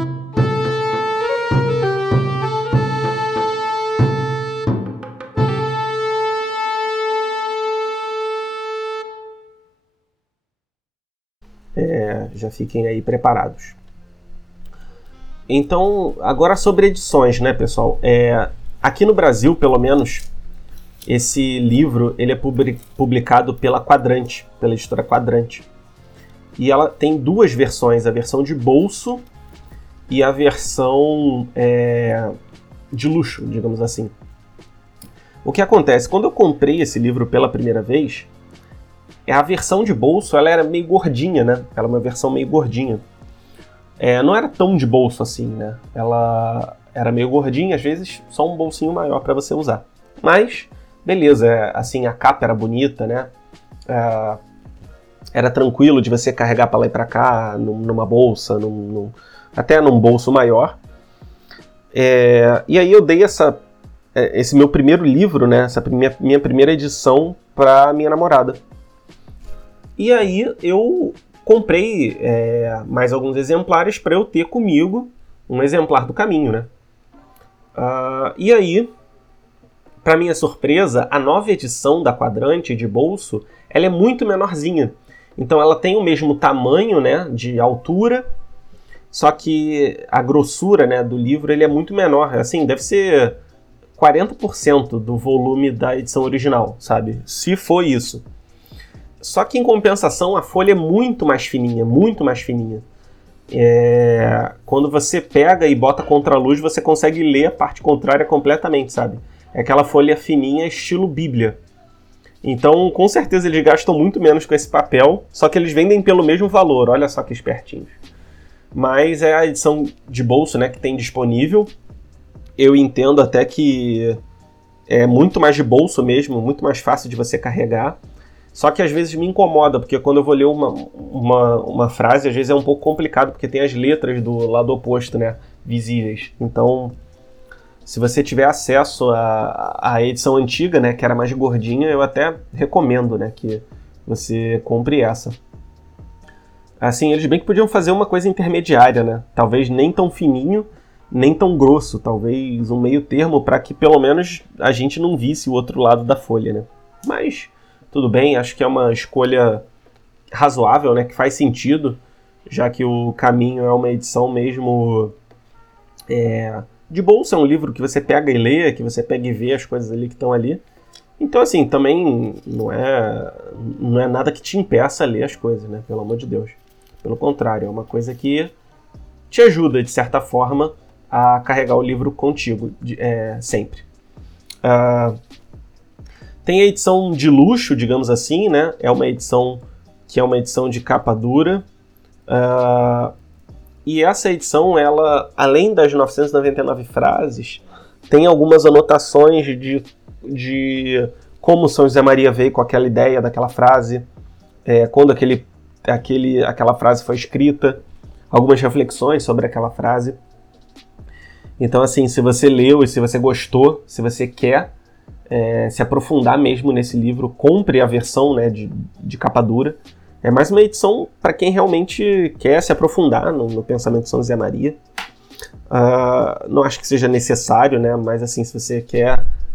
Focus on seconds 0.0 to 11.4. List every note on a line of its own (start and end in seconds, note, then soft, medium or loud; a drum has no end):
0.36 1.22 A4 medium
0.36 1.26 A4 medium
0.36 frame drum loud
0.36 darbuka dum medium
0.64 darbuka tek medium
0.64 frame drum medium
0.80 darbuka ka soft
0.93 darbuka tek medium
0.93 frame drum medium
1.21 1.30 A#4 medium
1.21 1.69 A#4 loud
1.29 1.37 C#5 medium
1.36 1.84 A#4 medium
1.36 darbuka ka soft
1.51 frame drum medium
1.51 darbuka dum medium
1.68 1.83 A4 medium
1.82 2.26 G4 medium
1.82 2.44 G4 medium
1.82 darbuka ka soft
2.11 frame drum medium
2.11 darbuka dum medium
2.27 2.44 G4 medium
2.42 2.72 A4 medium
2.42 2.66 A4 medium
2.65 2.73 A#4 medium
2.73 4.64 A4 medium
2.73 frame drum medium
2.73 darbuka dum medium
3.04 darbuka tek medium
3.04 frame drum medium
3.36 darbuka tek medium
3.36 frame drum medium
3.53 darbuka ka soft
3.69 darbuka ka soft
3.86 darbuka ka soft
3.99 frame drum medium
3.99 darbuka dum medium
4.35 darbuka ka soft
4.67 darbuka tek medium
4.67 frame drum medium
4.86 darbuka ka medium
5.03 darbuka tek medium
5.21 darbuka ka medium
5.36 9.01 A4 medium
5.36 5.50 A4 medium
5.36 frame drum medium
5.36 darbuka dum medium
5.48 5.59 G4 medium
5.58 9.07 A4 medium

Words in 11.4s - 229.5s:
é, já fiquem aí preparados. Então, agora sobre edições, né, pessoal? É, aqui no Brasil, pelo menos, esse livro ele é publicado pela Quadrante, pela editora Quadrante. E ela tem duas versões, a versão de bolso e a versão é, de luxo, digamos assim. O que acontece? Quando eu comprei esse livro pela primeira vez, a versão de bolso ela era meio gordinha, né? Ela é uma versão meio gordinha. É, não era tão de bolso assim, né? Ela era meio gordinha, às vezes só um bolsinho maior para você usar. Mas, beleza, é, assim, a capa era bonita, né? É, era tranquilo de você carregar para lá e para cá, numa bolsa, num, num, até num bolso maior. É, e aí eu dei essa é, esse meu primeiro livro, né, essa minha, minha primeira edição para minha namorada. E aí eu comprei é, mais alguns exemplares para eu ter comigo um exemplar do caminho, né? Uh, e aí, para minha surpresa, a nova edição da Quadrante de bolso, ela é muito menorzinha. Então ela tem o mesmo tamanho, né, de altura, só que a grossura, né, do livro ele é muito menor. Assim, deve ser 40% do volume da edição original, sabe? Se for isso. Só que em compensação a folha é muito mais fininha, muito mais fininha. É... Quando você pega e bota contra a luz, você consegue ler a parte contrária completamente, sabe? É aquela folha fininha estilo Bíblia. Então, com certeza eles gastam muito menos com esse papel, só que eles vendem pelo mesmo valor. Olha só que espertinhos. Mas é a edição de bolso, né, que tem disponível. Eu entendo até que é muito mais de bolso mesmo, muito mais fácil de você carregar. Só que às vezes me incomoda, porque quando eu vou ler uma, uma, uma frase, às vezes é um pouco complicado, porque tem as letras do lado oposto, né? Visíveis. Então, se você tiver acesso à, à edição antiga, né? Que era mais gordinha, eu até recomendo, né? Que você compre essa. Assim, eles bem que podiam fazer uma coisa intermediária, né? Talvez nem tão fininho, nem tão grosso. Talvez um meio termo para que pelo menos a gente não visse o outro lado da folha, né? Mas tudo bem, acho que é uma escolha razoável, né, que faz sentido, já que o Caminho é uma edição mesmo é, de bolsa, é um livro que você pega e lê, que você pega e vê as coisas ali que estão ali. Então, assim, também não é, não é nada que te impeça a ler as coisas, né? Pelo amor de Deus. Pelo contrário, é uma coisa que te ajuda, de certa forma, a carregar o livro contigo de, é, sempre. Uh, tem a edição de luxo, digamos assim, né? É uma edição que é uma edição de capa dura. Uh, e essa edição, ela, além das 999 frases, tem algumas anotações de, de como São José Maria veio com aquela ideia daquela frase, é, quando aquele, aquele, aquela frase foi escrita, algumas reflexões sobre aquela frase. Então, assim, se você leu e se você gostou, se você quer é, se aprofundar mesmo nesse livro, compre a versão né, de, de capa dura. É mais uma edição para quem realmente quer se aprofundar no, no pensamento de São José Maria. Uh, não acho que seja necessário, né? Mas assim, se você quer